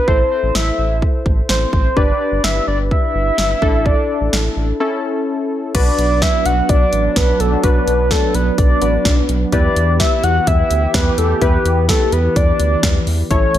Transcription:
0.08 A1 E4 A4 C5, kick
0.31 C5
0.43 A1
0.55 A1 E5, snare
0.79 A1
1.02 kick
1.26 A1, kick
1.49 A1 C5, snare
1.73 A1 C5, kick
1.97 G1 D4 G4 B4 D5, kick
2.20 D5
2.32 G1
2.44 G1 E5, snare
2.68 G1 D5
2.91 E5, kick
3.15 G1
3.38 G1, snare
3.62 A1 D4 E4 A4, kick
3.86 D5, kick
4.21 A1
4.33 A1, snare
4.57 A1
4.80 C#4 E4 A4
5.75 B1 F#3 B3 D4 F#4 B4 D5, kick, closed hi-hat, crash
5.98 B1, closed hi-hat
6.22 E5, kick, snare, closed hi-hat
6.46 B1 F#5, closed hi-hat
6.69 B1 D5, kick, closed hi-hat
6.93 A1, closed hi-hat
7.16 B1 B4, kick, snare, closed hi-hat
7.40 B1 A4, closed hi-hat
7.64 B1 D4 F#4 B4, kick, closed hi-hat
7.87 B1, closed hi-hat
8.11 A4, kick, snare, closed hi-hat
8.34 B1 B4, closed hi-hat
8.58 B1 D5, kick, closed hi-hat
8.82 A1 D4 F#4 B4, closed hi-hat
9.05 B1, kick, snare, closed hi-hat
9.29 B1, closed hi-hat
9.52 E2 E3 E4 G4 B4 D5, kick, closed hi-hat
9.76 E2, closed hi-hat
10.00 E5, kick, snare, closed hi-hat
10.23 E2 F#5, closed hi-hat
10.47 E2 E5, kick, closed hi-hat
10.71 D2, closed hi-hat
10.94 E2 B4, kick, snare, closed hi-hat
11.18 E2 A4, closed hi-hat
11.42 E2 E4 G4 B4, kick, closed hi-hat
11.65 E2, closed hi-hat
11.89 A4, kick, snare, closed hi-hat
12.12 E2 B4, closed hi-hat
12.36 E2 D5, kick, closed hi-hat
12.60 D2, closed hi-hat
12.83 E2, kick, snare, closed hi-hat
13.07 E2, open hi-hat
13.31 A1 A3 C#4 E4 A4 C#5, kick, closed hi-hat
13.54 A1, closed hi-hat

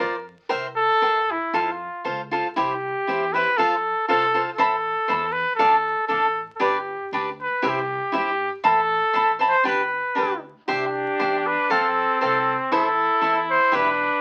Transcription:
Already playing: A#4
0.00 F2 F4 A#4 C5 D5
0.49 C2 A#4 C5 E5 G5
0.76 A4
1.02 G2 A#4 C5 E5 G5
1.31 E4
1.53 F2 F4 A4 C5 F5
1.61 E4
1.71 F4
2.04 C#2 F4 A4 C5 F5
2.31 F4 A4 C5 F5
2.56 C2 E4 G4 C5 E5
3.07 E2 E4 G4 C5 E5
3.33 E4 G4 B4 C5 E5
3.57 F2 F4 A4 C5 F5
4.08 C2 F4 A4 C5 F5
4.34 F4 A4 C5 F5
4.55 A4 C5
4.59 A1 E5 A5 B5
5.08 E2 C5 E5 A5 B5
5.32 B4
5.56 D2 D4 A4 D5 F5
6.08 A1 D4 A4 D5 F5
6.55 A4
6.60 G1 D4 G4 B4 D5
7.12 D2 D4 G4 B4 D5
7.42 B4
7.62 C2 E4 G4 C5 E5
7.68 G4
8.12 G2 E4 G4 C5 E5
8.64 A1 A4 C5 E5 A5 B5
9.13 A1 C5 E5 A5 B5
9.39 C5 E5 A5 B5
9.49 C5
9.64 G1 D4 G4 B4 G5
10.15 D2 D4 G4 B4 G5
10.68 C2 D4 G4 C5 E5 G5
11.19 E2 G4 C5 E5 G5
11.47 B4
11.70 F2 C4 A4 C5 F5 G5
12.21 C2 A4 C5 F5 G5
12.72 A1 E4 A4 C5 E5
13.21 E2 E4 A4 C5 E5
13.50 C5
13.72 E1 D4 E4 G4 B4 E5

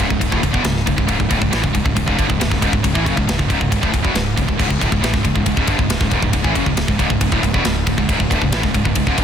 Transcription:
0.00 C#2 G#2
0.08 C#1 C#2 G#2, kick
0.19 C#1 C#2 G#2, kick, ride
0.30 D1 D2 A2, kick
0.41 C#1 C#2 G#2, kick, ride
0.51 E1 E2 B2, kick
0.64 C#1 C#2 G#2, snare, ride
0.77 snare
0.86 C#1 C#2 G#2, kick, ride
0.97 C#1 C#2 G#2, kick
1.07 C#1 C#2 G#2, kick, ride
1.18 C#1 C#2 G#2, kick
1.29 D1 D2 A2, kick, ride
1.40 C#1 C#2 G#2, kick
1.51 A1 A2 E3, snare, ride
1.63 C#1 C#2 G#2, kick
1.73 C#1 C#2 G#2, kick, ride
1.85 C#1 C#2 G#2, kick
1.96 C#1 C#2 G#2, kick, ride
2.06 C#1 C#2 G#2, kick
2.17 G1 G2 D3, kick, ride
2.28 C#1 C#2 G#2, kick
2.40 C#1 C#2 G#2, snare, ride
2.51 C#1 C#2 G#2, kick, snare
2.61 C#1 C#2 G#2, kick, ride
2.73 C#1 C#2 G#2, kick
2.84 C#1 C#2 G#2, kick, ride
2.95 A1 A2 E3, kick
3.06 F#1 F#2 C#3, kick, ride
3.16 C#1 C#2 G#2, kick
3.27 C#1 C#2 G#2, snare, ride
3.39 C#1 C#2 G#2, kick
3.50 C#1 C#2 G#2, kick, ride
3.60 C#1 C#2 G#2, kick
3.71 C#1 C#2 G#2, kick, ride
3.82 D1 D2 A2, kick
3.93 C#1 C#2 G#2, kick, ride
4.03 E1 E2 B2, kick
4.14 C#1 C#2 G#2, snare, ride
4.37 C#1 C#2 G#2, kick, ride
4.48 C#1 C#2 G#2, kick
4.59 C#1 C#2 G#2, kick, crash
4.70 C#1 C#2 G#2, kick
4.80 D1 D2 A2, kick, ride
4.91 C#1 C#2 G#2, kick
5.02 A1 A2 E3, snare, ride
5.13 C#1 C#2 G#2, kick, snare
5.24 C#1 C#2 G#2, kick, ride
5.35 C#1 C#2 G#2, kick
5.46 C#1 C#2 G#2, kick, ride
5.56 C#1 C#2 G#2, kick
5.67 G1 G2 D3, kick, ride
5.78 C#1 C#2 G#2, kick
5.88 C#1 C#2 G#2, snare, ride
6.00 C#1 C#2 G#2, kick, snare
6.10 C#1 C#2 G#2, kick, ride
6.21 C#1 C#2 G#2, kick
6.33 C#1 C#2 G#2, kick, ride
6.43 A1 A2 E3, kick
6.54 F#1 F#2 C#3, kick, ride
6.66 C#1 C#2 G#2, kick
6.77 C#1 C#2 G#2, snare, ride
6.88 C#1 C#2 G#2, kick
6.99 C#1 C#2 G#2, kick, ride
7.10 C#1 C#2 G#2, kick
7.21 C#1 C#2 G#2, kick, ride
7.32 D1 D2 A2, kick
7.43 C#1 C#2 G#2, kick, ride
7.54 E1 E2 B2, kick
7.65 C#1 C#2 G#2, snare, ride
7.87 C#1 C#2 G#2, kick, ride
7.98 C#1 C#2 G#2, kick
8.09 C#1 C#2 G#2, kick, ride
8.20 C#1 C#2 G#2, kick
8.31 D1 D2 A2, kick, ride
8.42 C#1 C#2 G#2, kick
8.51 A1 A2 E3, snare, ride
8.63 C#1 C#2 G#2, kick, snare
8.74 C#1 C#2 G#2, kick, ride
8.84 C#1 C#2 G#2, kick
8.95 C#1 C#2 G#2, kick, ride
9.07 C#1 C#2 G#2, kick
9.18 G1 G2 D3, kick, ride

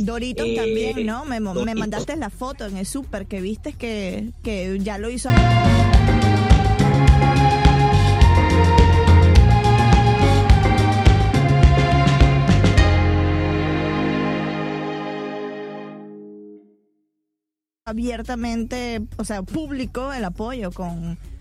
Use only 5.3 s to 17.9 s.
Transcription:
Already playing: C#3 G#3 A#3 F4 F5
5.37 A#2, kick, snare, high conga
5.50 muted clean electric guitar stroke, closed hi-hat
5.64 G1 A#3 F4 G#4 C#5, open hi-hat, high conga
5.79 muted clean electric guitar stroke, closed hi-hat
5.93 G#1 C3 G4 G5, muted clean electric guitar stroke, kick, closed hi-hat, muted conga
6.07 A#3 D#4 G4 C5, closed hi-hat
6.22 G#2 A#3 D#4 G4 D#5, closed hi-hat
6.36 muted clean electric guitar stroke, closed hi-hat
6.50 G#1, muted clean electric guitar stroke, kick, snare, high conga
6.65 muted clean electric guitar stroke, closed hi-hat
6.79 C#3 G#3 C4 C#4 F4 G#4 C5 G#5, closed hi-hat, muted conga
6.94 C#3 G#3 C#4 F4 C5, closed hi-hat
7.07 C#2, muted clean electric guitar stroke, kick, closed hi-hat
7.21 G#3 C#4 F4 C5, closed hi-hat
7.36 C#3, muted clean electric guitar stroke, closed hi-hat, muted conga
7.50 C#3, muted clean electric guitar stroke, closed hi-hat
7.65 C#3, muted clean electric guitar stroke, kick, snare, high conga
7.79 muted clean electric guitar stroke, closed hi-hat
7.92 G1, open hi-hat, high conga
8.07 muted clean electric guitar stroke, closed hi-hat
8.20 F1 D#3 G#3 C4 A#4 A#5, muted clean electric guitar stroke, kick, closed hi-hat, muted conga
8.35 G#3 D#4 F4 C5, closed hi-hat
8.50 F2 G#3 D#4 F4 C5, closed hi-hat
8.64 muted clean electric guitar stroke, closed hi-hat
8.78 F1, muted clean electric guitar stroke, kick, snare, high conga
8.93 muted clean electric guitar stroke, closed hi-hat
9.07 F2 G#3 D#4 F4 C5, closed hi-hat, muted conga, low conga
9.21 F2 G#3 D#4 F4 C5, closed hi-hat
9.35 A#1 C#3 A#3 F4 G#4 G#5, muted clean electric guitar stroke, kick, closed hi-hat
9.49 muted clean electric guitar stroke, closed hi-hat
9.64 A#2, closed hi-hat, muted conga
9.78 A#2, muted clean electric guitar stroke, closed hi-hat
9.92 A#2, kick, snare, high conga
10.07 muted clean electric guitar stroke, closed hi-hat
10.19 G1 C#4 F4 G#4 C#5, open hi-hat, high conga
10.35 muted clean electric guitar stroke, closed hi-hat
10.49 G#1 C3 G4 G5, muted clean electric guitar stroke, kick, closed hi-hat, muted conga
10.63 A#3 D#4 G4 C5, closed hi-hat
10.77 G#2 A#3 D#4 G4 D#5, closed hi-hat, muted conga
10.92 muted clean electric guitar stroke, closed hi-hat
11.06 G#1, muted clean electric guitar stroke, kick, snare, high conga
11.20 muted clean electric guitar stroke, closed hi-hat
11.34 C#3 C4 F4 G#4 C5 F5, closed hi-hat, muted conga
11.49 C#3 C4 F4 G#4 C5, closed hi-hat
11.63 C#2, muted clean electric guitar stroke, kick, snare
11.77 C4 F4 G#4 C5, snare
11.92 C#3, muted clean electric guitar stroke, muted conga
12.06 C#3, muted clean electric guitar stroke, snare
12.20 C#3 C4 F4 G#4 C5, kick, snare, high conga
12.36 muted clean electric guitar stroke
12.48 G1, muted clean electric guitar stroke, snare, high conga
12.63 C4 F4 G#4 C5, snare
12.76 F1 D#3 G#3 C4 D#4 F4 G#4 D#5, kick, ride bell, muted conga
12.81 C5

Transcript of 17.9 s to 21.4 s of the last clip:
abiertamente, o sea, público el apoyo con...